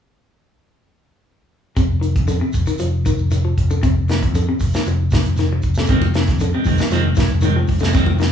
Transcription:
1.76 fingered electric bass F1, clean electric guitar C3, kick, closed hi-hat, shekere
2.01 clean electric guitar D#3, closed hi-hat, shekere
2.15 fingered electric bass F2, kick, closed hi-hat, shekere
2.27 clean electric guitar D3, closed hi-hat, shekere
2.41 clean electric guitar C3
2.53 fingered electric bass F1, kick, closed hi-hat, shekere
2.66 clean electric guitar D#3, closed hi-hat, shekere
2.78 fingered electric bass F1, clean electric guitar F3, closed hi-hat, shekere
3.05 clean electric guitar D#3, kick, closed hi-hat, shekere
3.19 fingered electric bass F1, shekere
3.31 muted clean electric guitar stroke, closed hi-hat, shekere
3.45 clean electric guitar F3
3.57 fingered electric bass F1, kick, closed hi-hat, shekere
3.70 clean electric guitar D3, shekere
3.83 fingered electric bass F1, clean electric guitar C3, kick, closed hi-hat, shekere
4.08 clean electric guitar D#3, snare, closed hi-hat, shekere
4.21 fingered electric bass F2, kick, closed hi-hat, shekere
4.35 clean electric guitar D3, closed hi-hat, shekere
4.49 clean electric guitar C3
4.59 fingered electric bass F1, kick, open hi-hat, shekere
4.74 clean electric guitar D#3, snare, shekere
4.86 fingered electric bass F1, muted clean electric guitar stroke, closed hi-hat, shekere
5.11 clean electric guitar D#3, kick, snare, closed hi-hat, shekere
5.24 fingered electric bass F1, closed hi-hat, shekere
5.36 clean electric guitar D#3, snare, closed hi-hat, shekere
5.53 muted clean electric guitar stroke
5.62 fingered electric bass F1, kick, closed hi-hat, shekere
5.74 snare, shekere
5.79 clean electric guitar D3
5.87 fingered electric bass F1, clean electric guitar C3 D#3 G#3 C4, kick, closed hi-hat, shekere
6.02 muted clean electric guitar stroke, high conga
6.14 clean electric guitar D#3, muted clean electric guitar stroke, snare, closed hi-hat, shekere
6.27 fingered electric bass F2, kick, snare, closed hi-hat, shekere
6.39 clean electric guitar D3, muted clean electric guitar stroke, closed hi-hat, shekere
6.54 clean electric guitar C3 G#3 C4
6.64 fingered electric bass F1, clean electric guitar D#3 G#3 C4, kick, open hi-hat, high conga, shekere
6.77 clean electric guitar D#3, muted clean electric guitar stroke, snare, closed hi-hat, shekere
6.90 fingered electric bass F1, clean electric guitar D#3 F3 G#3 C4, snare, closed hi-hat, shekere
7.04 muted clean electric guitar stroke, high conga
7.15 clean electric guitar D#3, muted clean electric guitar stroke, kick, snare, closed hi-hat, high conga, shekere
7.30 fingered electric bass F1, shekere
7.41 clean electric guitar D#3 G#3, closed hi-hat, high conga, shekere
7.45 clean electric guitar C4
7.56 clean electric guitar F3, muted clean electric guitar stroke
7.67 fingered electric bass F1, muted clean electric guitar stroke, kick, open hi-hat, high conga, shekere
7.79 clean electric guitar D3 G#3 C4, snare, shekere
7.92 fingered electric bass F1, clean electric guitar C3 D#3 G#3, kick, snare, closed hi-hat, shekere
7.96 clean electric guitar C4
8.06 muted clean electric guitar stroke, high conga
8.18 clean electric guitar D#3, muted clean electric guitar stroke, snare, closed hi-hat, shekere

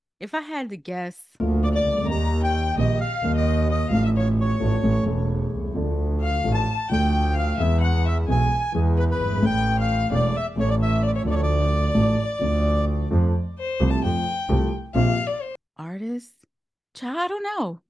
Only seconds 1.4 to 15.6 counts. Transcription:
1.40 grand piano D2 D3 F3 A#3 F4, double bass D2
1.63 violin D5, bandoneon D5
1.72 violin D5, bandoneon D5
1.86 double bass C#2
1.91 grand piano C2
1.96 grand piano C#2
2.03 grand piano D2 D#3, violin A#5
2.08 grand piano D#2 D#3 G3 A#3 G4, double bass D#2, bandoneon A#5
2.43 violin G5, bandoneon G5
2.77 double bass A#1, grand piano A#1 A#2 D#3 G3 A#3 G4, violin D#5, bandoneon D#5
3.01 bandoneon F5, violin F5
3.23 double bass D#2, grand piano D#2 D#3 G3 A#3 G4
3.36 violin D#5, bandoneon D#5
3.68 violin D#5, bandoneon D#5
3.89 double bass A1, grand piano A1 A2 F3 A3 D4, violin F5
3.94 grand piano A4, bandoneon F5
4.04 violin E5, bandoneon E5
4.16 violin C#5, bandoneon C#5
4.38 violin C#5, bandoneon C#5
4.60 grand piano A1 A2 F3 A3 D4 A4, double bass A1
4.83 grand piano A1 A2 E3 A3 C#4 A4, double bass A1
5.04 grand piano E1 E2 E3 A3 C#4 A4, double bass E1
5.55 double bass C2
5.60 grand piano B1
5.66 grand piano C2
5.71 grand piano C#2 F3
5.75 grand piano D2 D3 A3 D4 A4, double bass D2
6.21 violin F5
6.25 bandoneon F5
6.44 grand piano A1 A2 F3 A3 D4 A4, double bass A1
6.52 violin A5, bandoneon A5
6.89 double bass D2, grand piano D2 D3 F3 A3 D4, violin G5
6.93 grand piano A4, bandoneon G5
7.35 violin F5
7.39 bandoneon F5
7.57 grand piano E2 E3 G#3 B3, double bass E2, violin E5, bandoneon E5
7.61 grand piano G#4
7.81 violin F#5, bandoneon F#5
8.06 violin E5, bandoneon E5
8.28 grand piano B1 B2 E3 G#3 B3 G#4, double bass B1, violin G#5, bandoneon G#5
8.73 grand piano E2 E3 G#3 B3 G#4, double bass E2
8.97 violin B4, bandoneon B4
9.09 violin B4, bandoneon B4
9.20 double bass G1
9.26 grand piano F#1
9.32 grand piano G1
9.37 grand piano G#1 E3
9.42 grand piano A1 A2 A3 C#4 A4, double bass A1
9.46 bandoneon G5, violin G5
9.79 violin F5, bandoneon F5
10.11 double bass E1, grand piano E1 E2 E3 A3 C#4 A4, violin D5, bandoneon D5
10.36 violin E5, bandoneon E5
10.56 grand piano A1 A2 E3 A3 C#4, double bass A1, violin C#5
10.60 grand piano A4, bandoneon C#5
10.68 violin D5, bandoneon D5
10.82 violin E5, bandoneon E5
11.03 violin D5
11.07 bandoneon D5
11.15 violin C#5, bandoneon C#5
11.24 double bass D2, grand piano D2 D3 F3 A3 D4, violin D5
11.28 grand piano A4, violin C#5, bandoneon D5
11.35 bandoneon C#5
11.42 violin D5, bandoneon D5
11.94 grand piano A1 A2 F3 A3 D4 A4, double bass A1
12.39 grand piano D2 D3 F3 A3 D4, double bass D2
12.43 grand piano A4
13.11 grand piano F2 F3 A3 C4 A4, double bass F2
13.59 violin C5
13.80 grand piano C2 C3 F3 A3 C4 A4, double bass C2
13.90 violin A5
14.04 double bass F2, grand piano F2 F3 A3 C4 A4, violin G5
14.49 grand piano C2 C3 F3 A3 C4 A4, double bass C2
14.95 double bass A#1, grand piano A#1 A#2 C3 F3 A#3 F4, violin F5
15.27 violin D5
15.42 violin C5

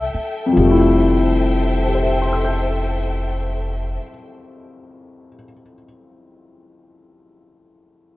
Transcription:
Already playing: upright bass C2, grand piano A3 C4 D4 E4 G4, string section A4 E5 G5, alto saxophone E5
0.14 muted upright bass stroke
0.46 grand piano F2
0.53 grand piano F3
0.57 upright bass F1, grand piano G3, string section A4 C5 E5 G5
0.65 grand piano A3
0.71 grand piano E4
1.88 grand piano G4
1.95 grand piano C5
2.04 grand piano E5
2.12 grand piano G5
2.22 grand piano C6
2.33 grand piano E6
2.45 grand piano G6

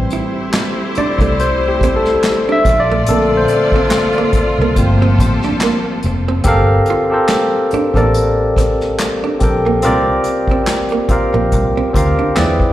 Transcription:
Already playing: tine electric piano E3 G3 C4, string section A3 E4 G4 C5
0.11 hollow-body jazz guitar E4, closed hi-hat
0.53 muted hollow-body jazz guitar stroke, snare, clap, closed hi-hat
0.95 hollow-body jazz guitar D4, tine electric piano D5, muted fingered electric bass stroke, closed hi-hat
1.19 fingered electric bass C2, hollow-body jazz guitar A3, kick, closed hi-hat
1.40 tine electric piano C5, closed hi-hat
1.68 tine electric piano G4
1.81 hollow-body jazz guitar C4, kick, closed hi-hat
1.96 tine electric piano A4
2.05 snare
2.23 snare, clap, closed hi-hat
2.49 hollow-body jazz guitar D4, tine electric piano E5
2.65 fingered electric bass A#1, string section A#2 F4 A4 D5, kick, closed hi-hat
2.69 muted hollow-body jazz guitar stroke
2.80 tine electric piano D5
2.91 hollow-body jazz guitar A3
3.06 fingered electric bass A#1, tine electric piano D3 A3 C4 A4, closed hi-hat
3.10 hollow-body jazz guitar A#3
3.37 tine electric piano C5
3.48 closed hi-hat
3.53 muted hollow-body jazz guitar stroke
3.72 hollow-body jazz guitar C4, kick
3.91 snare, clap, closed hi-hat
4.13 closed hi-hat
4.18 hollow-body jazz guitar A#3
4.33 muted fingered electric bass stroke, kick, closed hi-hat
4.38 muted hollow-body jazz guitar stroke
4.58 fingered electric bass C2, hollow-body jazz guitar A#3
4.76 fingered electric bass G1, tine electric piano F3 A3 A#3 C4, string section G3 G4 A4 C5, kick, closed hi-hat
5.02 hollow-body jazz guitar C4
5.19 fingered electric bass A1, muted hollow-body jazz guitar stroke, kick, closed hi-hat
5.42 hollow-body jazz guitar D4, snare
5.60 hollow-body jazz guitar A#3, snare, clap, closed hi-hat
6.03 fingered electric bass F1, muted hollow-body jazz guitar stroke, closed hi-hat
6.28 hollow-body jazz guitar C4
6.44 fingered electric bass G1, tine electric piano C4 G4 A4 A#4, kick, closed hi-hat
6.48 tine electric piano F5
6.86 closed hi-hat
6.90 hollow-body jazz guitar F4
7.10 tine electric piano C4 G4 A4 A#4 C5
7.29 muted hollow-body jazz guitar stroke, snare, clap, closed hi-hat
7.71 hollow-body jazz guitar D4, muted fingered electric bass stroke, closed hi-hat
7.94 fingered electric bass A1, hollow-body jazz guitar A#3, tine electric piano C4 G4 A4 A#4 D5, kick, closed hi-hat
8.14 closed hi-hat
8.56 hollow-body jazz guitar C4, kick, snare, closed hi-hat
8.80 snare
8.99 snare, clap, closed hi-hat
9.24 hollow-body jazz guitar D4
9.40 fingered electric bass A#1, tine electric piano C4 G4 A4 A#4, muted hollow-body jazz guitar stroke, kick, closed hi-hat
9.44 tine electric piano G5
9.66 hollow-body jazz guitar A#3
9.82 fingered electric bass C2, tine electric piano C4 F4 G4 A#4, hollow-body jazz guitar C4, closed hi-hat
9.86 tine electric piano D5
10.24 closed hi-hat
10.28 muted hollow-body jazz guitar stroke
10.48 hollow-body jazz guitar C4, kick
10.67 snare, clap, closed hi-hat
10.89 hollow-body jazz guitar A#3, closed hi-hat
11.09 tine electric piano C4 F4 G4 A#4, muted fingered electric bass stroke, muted hollow-body jazz guitar stroke, kick, closed hi-hat
11.13 tine electric piano F5
11.34 fingered electric bass A#1, hollow-body jazz guitar A#3
11.52 fingered electric bass C2, kick, closed hi-hat
11.77 hollow-body jazz guitar C4
11.93 fingered electric bass D2, tine electric piano C4 F4 G4 A#4, muted hollow-body jazz guitar stroke, kick, closed hi-hat
11.97 tine electric piano F5
12.19 hollow-body jazz guitar D4
12.35 fingered electric bass E2, hollow-body jazz guitar B3, tine electric piano C4 E4 G#4 B4, snare, clap, closed hi-hat
12.39 tine electric piano D5
12.60 kick

